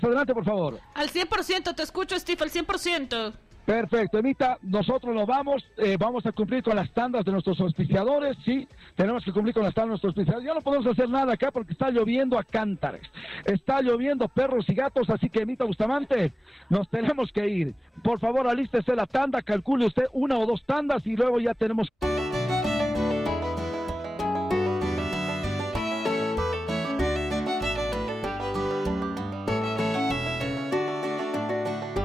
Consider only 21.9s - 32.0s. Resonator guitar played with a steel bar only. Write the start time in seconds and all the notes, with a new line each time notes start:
22.02 F#4
22.64 D4
23.26 E4
24.19 G#4
24.51 F#4
25.75 E4
26.05 A4
26.99 F#4
28.24 G4
29.48 A4
29.79 A4
30.72 F#4
31.03 F#4
31.33 D4
31.49 F#4
31.96 G4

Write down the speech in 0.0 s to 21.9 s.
Adelante, por favor. Al 100%, te escucho, Steve, al 100%. Perfecto, Emita, nosotros nos vamos, eh, vamos a cumplir con las tandas de nuestros auspiciadores, sí, tenemos que cumplir con las tandas de nuestros auspiciadores. Ya no podemos hacer nada acá porque está lloviendo a cántares, está lloviendo perros y gatos, así que Emita Bustamante, nos tenemos que ir. Por favor, alístese la tanda, calcule usted una o dos tandas y luego ya tenemos